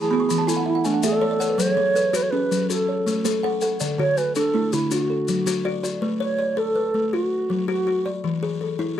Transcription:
Already playing: kalimba A3 E4 G#4, native american-style wooden flute G#4
0.02 kalimba A5
0.11 kalimba B3 F#4 B5
0.20 kalimba C#6
0.29 kalimba E3 B5, maracas
0.38 kalimba A5
0.47 kalimba E4 A4 G#5, native american-style wooden flute E4, maracas
0.57 kalimba F#5
0.66 native american-style wooden flute E4, kalimba E5
0.75 kalimba F#5
0.84 kalimba A3 G#5, native american-style wooden flute D4, maracas
0.94 kalimba F#5
1.03 kalimba A3 A4 E5, native american-style wooden flute G#4, maracas
1.12 native american-style wooden flute A4, kalimba D5
1.22 kalimba A4 C#5
1.31 kalimba D5
1.40 kalimba A4 C#5 F#5, maracas
1.49 kalimba B4
1.58 kalimba F#3 A4, native american-style wooden flute C5, maracas
1.68 kalimba G#4, native american-style wooden flute C#5
1.77 kalimba F#3 A4
1.95 kalimba A4 B4, maracas
2.13 kalimba F#4 C#5, native american-style wooden flute B4, maracas
2.23 native american-style wooden flute C#5
2.31 kalimba C#4 G#4, native american-style wooden flute B4
2.51 kalimba F#3, maracas
2.70 kalimba F#4 A4, native american-style wooden flute A4, maracas
2.89 kalimba C#5
3.06 kalimba A3, maracas
3.25 kalimba A3 A4, maracas
3.43 kalimba A4 F#5
3.61 kalimba A4 F#5, maracas
3.80 kalimba D3 D5, maracas
3.98 kalimba D3 F#4, native american-style wooden flute C#5
4.17 kalimba F#4 G#5, native american-style wooden flute B4, maracas
4.35 kalimba D4 A4, native american-style wooden flute A4, maracas
4.54 kalimba A3 E4
4.73 kalimba D3, native american-style wooden flute E4, maracas
4.91 kalimba D4 F#4, native american-style wooden flute F#4, maracas
5.10 kalimba A4
5.28 kalimba F#3, maracas
5.46 kalimba F#3 F#4, maracas
5.65 kalimba F#4 D5
5.83 kalimba F#4 D5, maracas
6.02 kalimba A3 B4
6.20 kalimba C#5, native american-style wooden flute C#5
6.39 kalimba D5
6.57 kalimba A4, native american-style wooden flute A4
6.75 kalimba B4
6.94 kalimba A3
7.13 kalimba F#4, native american-style wooden flute F#4
7.50 kalimba F#3
7.68 kalimba F#4, native american-style wooden flute F#4
7.87 kalimba F#4
8.06 kalimba D5
8.24 kalimba E3
8.43 kalimba G#4
8.61 kalimba A4
8.79 kalimba E4

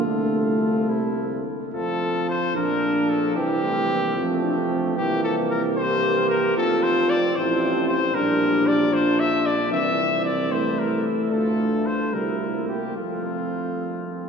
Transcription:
Already playing: trombone D3, trumpet F4
0.04 tuba C2, french horn A3, trumpet A4
0.89 trombone C3, trumpet E4
1.73 tuba F2, trombone F3, trumpet F4 A4
2.29 trumpet C5
2.56 tuba A#1, trombone F3, french horn D4, trumpet D4 A#4
3.10 trumpet A4
3.36 tuba C2, trombone E3, trumpet C4 G4, french horn E4
3.63 french horn A3
3.90 french horn A#3
4.17 tuba F2, trombone F3, trumpet A3, french horn C4
4.44 french horn D4
4.71 french horn C4
4.98 tuba C2, trombone E3, trumpet A#3 G4, french horn E4
5.24 trumpet A4
5.50 trumpet A#4
5.77 trombone E3, trumpet A#3 C5, french horn G4
6.29 trumpet A#4
6.57 tuba F1, trombone F3, trumpet C4 A4, french horn F4
6.83 trumpet C5
7.10 trumpet D5
7.36 tuba A1, trombone F3, trumpet C4 C5, french horn E4
7.88 trumpet C5
8.14 tuba A#1, trombone G3, trumpet D4 A#4, french horn D4
8.67 trumpet D5
8.94 trombone F3, trumpet D4 C5
9.20 trumpet E5
9.46 trumpet D5
9.71 tuba C2, trombone E3, french horn C4, trumpet C4 E5
10.25 trumpet D5
10.51 trombone E3, french horn A3, trumpet E4 C5
10.79 trumpet A#4
11.31 tuba D2, trombone A3, trumpet F4 A4
11.86 trumpet C5
12.12 tuba C2, french horn G3, trombone C4, trumpet E4 A#4
12.54 trombone A#3
12.68 trumpet G4
12.96 tuba F2, french horn A3, trombone A3, trumpet C4 F4

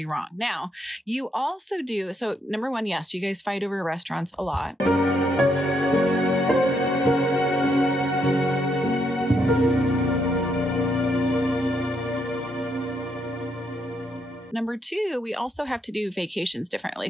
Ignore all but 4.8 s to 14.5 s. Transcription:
4.84 upright piano F#2, steel-string acoustic guitar F#3 C#4 F#4 A#4, string section C#4 F#4 A#4 F#5, grand piano A#4
5.38 upright piano C#3, steel-string acoustic guitar C#4 F#4 A#4, grand piano C#5
5.92 steel-string acoustic guitar F#3 C#4 F#4 A#4, upright piano A#3
6.47 upright piano C#4, steel-string acoustic guitar C#4 F#4 A#4, grand piano C5
7.04 upright piano C#3, steel-string acoustic guitar F#3 C#4 F#4 A#4, grand piano A#4
7.62 upright piano C#4
8.22 upright piano C#3, steel-string acoustic guitar F#3 C#4 F#4 A#4
8.83 upright piano A#3, steel-string acoustic guitar C#4 F#4 A#4
9.29 upright piano A#1
9.36 upright piano F2
9.43 steel-string acoustic guitar A#2, upright piano D3, string section F4 A#4 D5
9.47 steel-string acoustic guitar D3 F3, upright piano A#3, string section C4, grand piano A#4
9.51 steel-string acoustic guitar C4 D4
9.55 upright piano C4, steel-string acoustic guitar A#4
9.64 upright piano F4

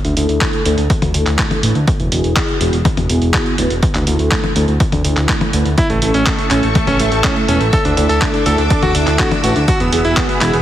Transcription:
0.05 analog synth bass D2, closed hi-hat
0.17 analog synth bass D2, analog polysynth A3 D4 E4 A4, closed hi-hat
0.29 analog synth bass D2, closed hi-hat
0.41 kick, clap, closed hi-hat
0.53 closed hi-hat
0.65 analog synth bass D2, analog polysynth A3 D4 E4 A4, closed hi-hat
0.78 analog synth bass D2, closed hi-hat
0.90 kick, closed hi-hat
1.02 analog synth bass D2, closed hi-hat, high tom
1.14 analog synth bass D2, analog polysynth A3 D4 E4 A4, closed hi-hat
1.27 analog synth bass D2, clap, closed hi-hat
1.39 kick, clap, closed hi-hat
1.51 closed hi-hat, high tom
1.63 analog synth bass A1, analog polysynth A3 D4 E4 B4, closed hi-hat
1.75 analog synth bass D2, closed hi-hat
1.88 kick, closed hi-hat
2.00 analog synth bass E1, closed hi-hat
2.12 analog synth bass E1, analog polysynth B3 E4 F#4 G#4, closed hi-hat
2.24 analog synth bass E1, closed hi-hat
2.36 kick, clap, closed hi-hat
2.49 closed hi-hat
2.61 analog synth bass E1, analog polysynth B3 E4 F#4 G#4, closed hi-hat
2.73 analog synth bass E1, closed hi-hat
2.85 kick, closed hi-hat, high tom
2.97 analog synth bass E1, closed hi-hat, high tom
3.09 analog synth bass E1, analog polysynth B3 E4 F#4 G#4, closed hi-hat
3.22 analog synth bass E1, closed hi-hat
3.34 kick, clap, closed hi-hat
3.46 closed hi-hat
3.58 analog synth bass D1, analog polysynth B3 E4 F#4 B4, closed hi-hat
3.70 analog synth bass E1, closed hi-hat
3.83 kick, closed hi-hat
3.95 analog synth bass D2, clap, closed hi-hat
4.07 analog synth bass D2, analog polysynth A3 D4 E4 A4, closed hi-hat
4.19 analog synth bass D2, closed hi-hat
4.31 kick, clap, closed hi-hat
4.44 closed hi-hat, high tom
4.56 analog synth bass D2, analog polysynth A3 D4 E4 A4, closed hi-hat
4.68 analog synth bass D2, closed hi-hat
4.80 kick, closed hi-hat
4.92 analog synth bass D2, closed hi-hat, high tom
5.05 analog synth bass D2, analog polysynth A3 D4 E4 A4, closed hi-hat
5.17 analog synth bass D2, clap, closed hi-hat
5.29 kick, clap, closed hi-hat
5.41 closed hi-hat, high tom
5.53 analog synth bass D2, analog polysynth A3 D4 E4 B4, closed hi-hat
5.65 analog synth bass D2, closed hi-hat
5.78 electric grand piano E4, string machine A4 E5 C#6 E6, kick, closed hi-hat
5.90 analog synth bass A1, electric grand piano A3, closed hi-hat
6.02 analog synth bass A1, electric grand piano A3, analog polysynth A3 C#4 E4 A4, closed hi-hat
6.14 analog synth bass A1, electric grand piano C#4, closed hi-hat
6.26 electric grand piano A3, kick, clap, closed hi-hat
6.39 electric grand piano A3, closed hi-hat
6.51 analog synth bass A1, analog polysynth A3 C#4 E4 A4, electric grand piano C#4, clap, closed hi-hat
6.63 analog synth bass A1, electric grand piano A3, closed hi-hat
6.75 electric grand piano A3, kick, closed hi-hat, high tom
6.87 analog synth bass A1, electric grand piano C#4, closed hi-hat, high tom
7.00 analog synth bass A1, electric grand piano A3, analog polysynth A3 C#4 E4 A4, closed hi-hat
7.12 analog synth bass A1, electric grand piano A3, closed hi-hat
7.24 electric grand piano C#4, kick, clap, closed hi-hat
7.36 electric grand piano A3, closed hi-hat
7.48 analog synth bass E1, analog polysynth A3 C#4 E4 B4, electric grand piano C#4, closed hi-hat
7.61 analog synth bass A1, electric grand piano A3, closed hi-hat
7.73 string machine A4 D6, electric grand piano A4, kick, closed hi-hat
7.85 analog synth bass D2, electric grand piano D4, closed hi-hat
7.97 analog synth bass D2, analog polysynth A3 D4 E4 A4, electric grand piano D4, closed hi-hat
8.09 analog synth bass D2, electric grand piano A4, closed hi-hat
8.21 electric grand piano D4, kick, clap, closed hi-hat
8.34 electric grand piano D4, closed hi-hat
8.46 analog synth bass D2, analog polysynth A3 D4 E4 A4, electric grand piano A4, closed hi-hat
8.58 analog synth bass D2, electric grand piano D4, closed hi-hat
8.70 electric grand piano D4, kick, closed hi-hat
8.83 analog synth bass D2, electric grand piano F#4, closed hi-hat, high tom
8.95 analog synth bass D2, analog polysynth A3 D4 E4 A4, electric grand piano D4, closed hi-hat
9.07 analog synth bass D2, electric grand piano D4, clap, closed hi-hat
9.19 electric grand piano F#4, kick, clap, closed hi-hat
9.31 electric grand piano D4, closed hi-hat, high tom
9.44 analog synth bass A1, analog polysynth A3 D4 E4 B4, electric grand piano F#4, closed hi-hat
9.56 analog synth bass D2, electric grand piano D4, closed hi-hat
9.68 electric grand piano F#4, string machine G#4 F#5 B5, kick, closed hi-hat
9.80 analog synth bass E1, electric grand piano B3, closed hi-hat
9.92 analog synth bass E1, analog polysynth B3 E4 F#4 G#4, electric grand piano B3, closed hi-hat
10.05 analog synth bass E1, electric grand piano E4, closed hi-hat
10.17 electric grand piano B3, kick, clap, closed hi-hat
10.29 electric grand piano B3, closed hi-hat
10.41 analog synth bass E1, analog polysynth B3 E4 F#4 G#4, electric grand piano E4, clap, closed hi-hat
10.53 analog synth bass E1, electric grand piano B3, closed hi-hat

